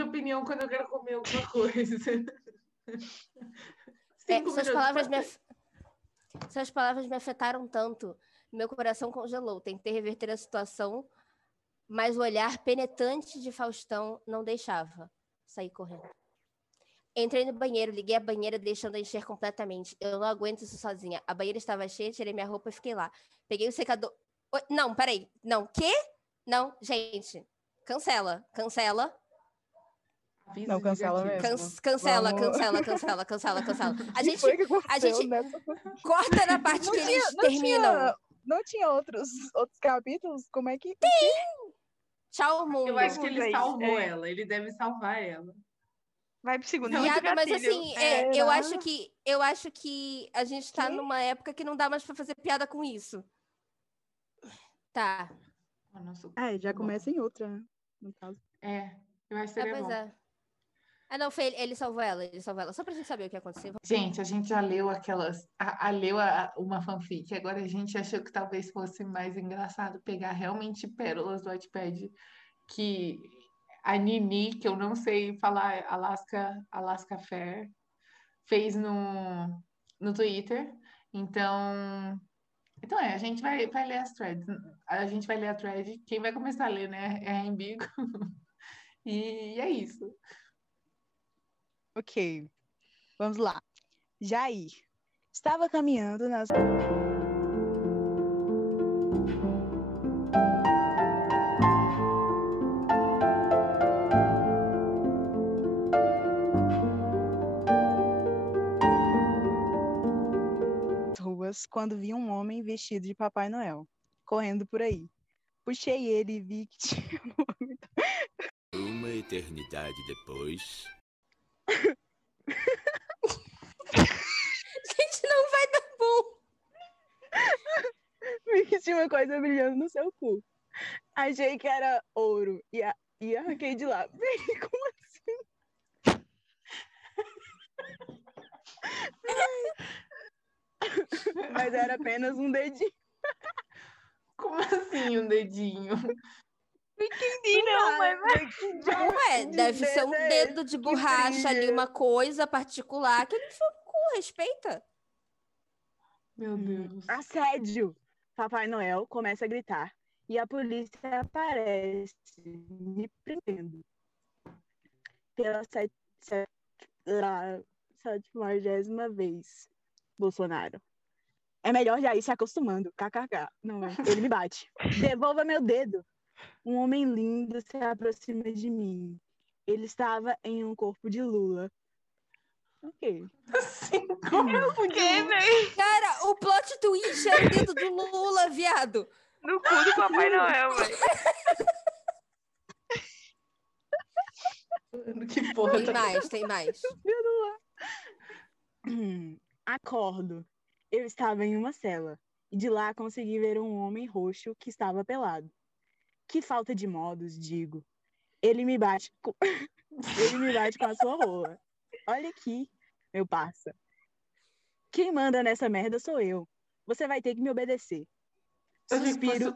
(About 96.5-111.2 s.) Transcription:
\new Staff \with { instrumentName = "Felt piano" } { \time 4/4 \key f \major \tempo 4 = 50 << { <a' c''>2. <e'' g''>16 <g'' bes''>16 <f'' a''>16 <g'' bes''>16 | <a'' c'''>4 <f'' a''>16 <e'' g''>16 <c'' e''>16 <d'' f''>16 <e'' g''>4. <d'' f''>8~ | <d'' f''>4 <d'' g''>4 <g'' bes''>4 r4 | } \\ { c,16 f16 f'16 a16 f16 f'16 a16 f'16 c,16 g16 e'16 c'16 g16 e'16 g'16 e'16 | a,,16 a16 f'16 c'16 a16 f'16 a'16 f'16 a,,16 a16 f'16 c'16 a16 f'16 a'16 f'16 | g,,16 bes16 g'16 d'16 bes16 g'16 bes'16 g'16 d,16 bes16 g'16 d'16 bes16 g'16 bes'16 g'16 | } >> }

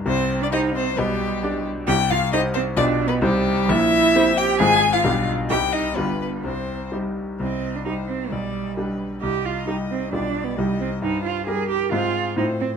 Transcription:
<<
  \new Staff \with { instrumentName = "Violin" } { \time 2/4 \key c \minor \tempo 4 = 132 c''8. d''16 ees''8 c''8 | g'4. r8 | g''8 f''8 ees''8 c''8 | \tuplet 3/2 { d''4 b'8 } g'4 |
e''4. g''8 | aes''8. f''8. r8 | g''8 ees''8 b'8 b'8 | c''4 r4 |
ees''4 c''4 | d''4 b'4 | ees''2 | d''4 ees''4 |
\key f \dorian c''4 bes'4 | aes'4 c''4 | }
  \new Staff \with { instrumentName = "Cello" } { \time 2/4 \key c \minor c'8. d'16 ees'8 c'8 | g4. r8 | g'8 f'8 ees'8 c'8 | \tuplet 3/2 { d'4 b8 } g4 |
e'4. g'8 | aes'8. f'8. r8 | g'8 ees'8 b8 b8 | c'4 r4 |
c'8. d'16 ees'8 c'8 | g4. r8 | g'8 f'8 ees'8 c'8 | \tuplet 3/2 { d'4 b8 } g8 c'8 |
\key f \dorian ees'8 f'8 aes'8 g'8 | f'4 ees'8 c'8 | }
  \new Staff \with { instrumentName = "Grand piano" } { \time 2/4 \key c \minor <c, c>4 <ees' g' c''>4 | <b,, b,>4 <d' g' d''>4 | <c, c>4 <ees' g' c''>4 | <b,, b, f' g' d''>4 <c, c ees' g' c''>4 |
<bes,, bes,>4 <c' g' c''>4 | <aes,, aes, c' f' aes'>4 <b,, b, g d' g'>4 | <c, c g ees' g'>4 <g,, g, g f' g'>4 | <c, c>4 <g ees' g'>4 |
c,4 <g ees' g'>4 | b,,4 <g d' g'>4 | c,4 <g ees' g'>4 | <b,, g f' g'>4 <c, g ees' g'>4 |
\key f \dorian g,4 <g g' bes'>4 | <aes, c' f' c''>4 <a, c' f' c''>4 | }
>>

